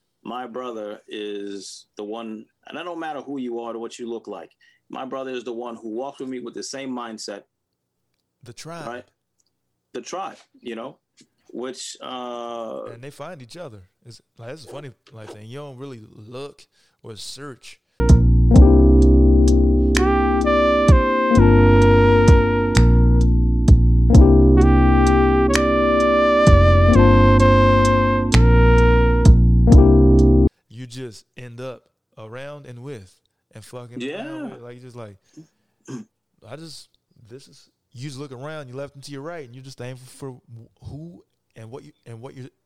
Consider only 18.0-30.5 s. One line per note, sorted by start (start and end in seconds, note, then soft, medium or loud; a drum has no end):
18.00 18.50 A#3 medium
18.00 18.51 C4 soft
18.00 18.52 D4 soft
18.00 18.54 F4 medium
18.00 18.19 A#4 medium
18.00 18.55 A5 medium
18.09 18.52 A#1 medium
18.09 kick medium
18.09 closed hi-hat medium
18.51 21.28 A#3 medium
18.51 21.30 C4 medium
18.56 20.90 C2 medium
18.56 21.31 D4 medium
18.56 18.64 D#4 medium
18.56 kick medium
18.56 closed hi-hat medium
18.62 21.34 G4 medium
18.66 21.36 E4 medium
19.02 closed hi-hat soft
19.48 closed hi-hat medium
19.95 finger snap medium
19.95 closed hi-hat medium
19.99 20.41 G4 medium
20.41 closed hi-hat soft
20.46 20.94 D5 medium
20.88 21.31 F1 medium
20.88 21.41 C5 medium
20.88 kick medium
20.88 closed hi-hat medium
21.31 24.08 A#3 medium
21.31 24.09 C4 soft
21.35 22.71 G1 medium
21.35 24.11 D4 soft
21.35 24.12 F4 soft
21.35 closed hi-hat medium
21.39 23.23 A#4 loud
21.39 24.13 A5 medium
21.82 closed hi-hat soft
22.28 kick medium
22.28 closed hi-hat medium
22.75 23.64 A#1 medium
22.75 finger snap medium
22.75 closed hi-hat medium
23.21 closed hi-hat soft
23.68 24.11 A#1 medium
23.68 kick medium
23.68 closed hi-hat medium
24.10 26.87 A#3 medium
24.10 26.88 C4 medium
24.14 26.49 C2 medium
24.14 26.90 D4 medium
24.14 26.91 E4 medium
24.14 kick medium
24.14 closed hi-hat medium
24.21 26.93 G4 medium
24.57 24.65 F#4 medium
24.61 25.48 G4 medium
24.61 closed hi-hat soft
25.07 closed hi-hat medium
25.49 25.57 C#5 medium
25.54 26.97 D5 loud
25.54 finger snap medium
25.54 closed hi-hat medium
26.00 closed hi-hat soft
26.47 26.90 F1 medium
26.47 kick medium
26.47 closed hi-hat medium
26.88 29.66 A#3 medium
26.88 29.67 C4 soft
26.93 28.30 G1 medium
26.93 29.68 D4 soft
26.93 29.70 F4 soft
26.93 27.39 C5 medium
26.93 closed hi-hat medium
26.99 29.71 A5 medium
27.40 28.29 C5 medium
27.40 closed hi-hat soft
27.85 closed hi-hat medium
28.32 29.22 A#1 medium
28.32 29.34 A#4 medium
28.32 finger snap medium
28.32 closed hi-hat medium
28.78 closed hi-hat soft
29.25 29.68 A#1 medium
29.25 kick medium
29.25 closed hi-hat medium
29.67 30.47 A#3 medium
29.67 30.47 C4 medium
29.72 30.47 C2 medium
29.72 30.47 D4 medium
29.72 30.47 E4 medium
29.72 kick loud
29.72 closed hi-hat medium
29.78 30.47 G4 medium
30.19 closed hi-hat soft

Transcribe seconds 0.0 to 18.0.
my brother is the one, and I don't matter who you are or what you look like. My brother is the one who walks with me with the same mindset, The tribe. right? The tribe, you know, which uh, and they find each other. It's like it's a funny like thing. You don't really look or search.